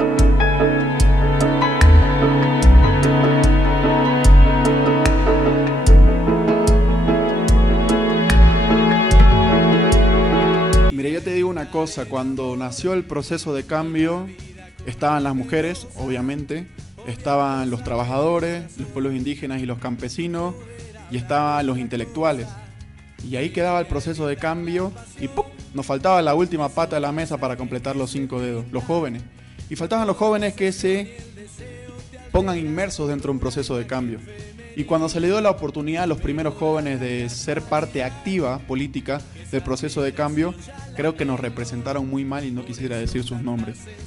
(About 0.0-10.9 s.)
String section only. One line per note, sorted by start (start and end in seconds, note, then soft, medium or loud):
0.00 5.87 C#3 medium
0.00 8.47 B3 medium
0.14 5.87 A4 medium
0.94 7.86 D#4 medium
5.86 10.90 E3 medium
6.57 10.90 A3 medium
6.57 10.90 G#4 medium
7.20 10.90 F#4 medium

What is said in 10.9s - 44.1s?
Mire, yo te digo una cosa, cuando nació el proceso de cambio, estaban las mujeres, obviamente, estaban los trabajadores, los pueblos indígenas y los campesinos, y estaban los intelectuales. Y ahí quedaba el proceso de cambio y ¡pum! Nos faltaba la última pata de la mesa para completar los cinco dedos, los jóvenes. Y faltaban los jóvenes que se pongan inmersos dentro de un proceso de cambio. Y cuando se le dio la oportunidad a los primeros jóvenes de ser parte activa política del proceso de cambio, creo que nos representaron muy mal y no quisiera decir sus nombres.